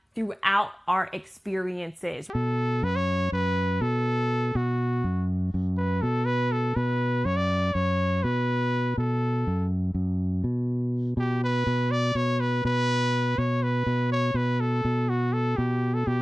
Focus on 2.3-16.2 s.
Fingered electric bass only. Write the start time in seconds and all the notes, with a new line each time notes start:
2.35 B2
2.83 F#2
3.32 F#2
3.81 B2
4.55 B2
5.04 F#2
5.54 F#2
6.03 B2
6.76 B2
7.25 F#2
7.75 F#2
8.24 B2
8.97 B2
9.47 F#2
9.94 F#2
10.44 B2
11.17 B2
11.67 B2
12.15 B2
12.65 B2
13.38 B2
13.86 B2
14.34 B2
14.85 B2
15.58 B2
16.07 B2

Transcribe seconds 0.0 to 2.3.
throughout our experiences,